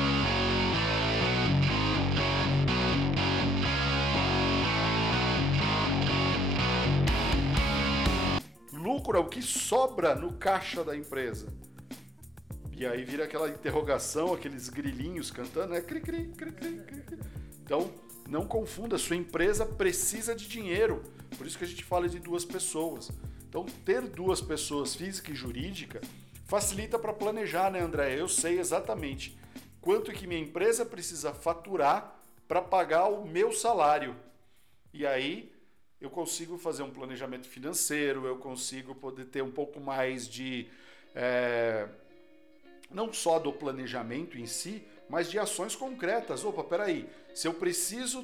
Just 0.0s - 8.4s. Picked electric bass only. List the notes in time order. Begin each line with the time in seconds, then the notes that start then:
Already playing: C#2
0.23 F#1
0.72 A1
1.21 B1
1.45 F#1
1.69 G#1
1.94 F#1
2.18 F#1
2.43 F#1
2.67 B1
2.92 F#1
3.16 F#1
3.41 F#1
3.65 C#2
4.14 F#1
4.63 A1
5.12 B1
5.37 F#1
5.62 G#1
5.87 F#1
6.11 F#1
6.35 F#1
6.60 B1
6.85 F#1
7.08 F#1
7.32 F#1
7.57 C#2
8.06 F#1